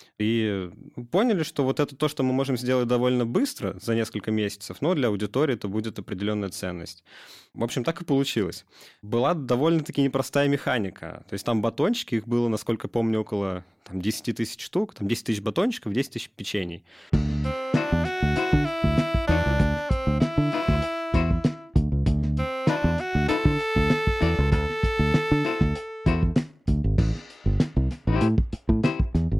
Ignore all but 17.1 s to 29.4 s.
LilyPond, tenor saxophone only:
\new Staff \with { instrumentName = "Tenor saxophone" } { \time 4/4 \key d \mixolydian \tempo 4 = 98 r8 c'8 d'8 fis'4 e'4 d'8~ | d'8 c'8 e'2~ e'8 r8 | r8 c'8 d'8 fis'8 a'2 | a'2. r4 |
r1 | }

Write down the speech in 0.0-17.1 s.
и поняли, что вот это то, что мы можем сделать довольно быстро, за несколько месяцев, но для аудитории это будет определенная ценность. В общем, так и получилось. Была довольно-таки непростая механика. То есть там батончики, их было, насколько помню, около там, 10 тысяч штук, там 10 тысяч батончиков, 10 тысяч печений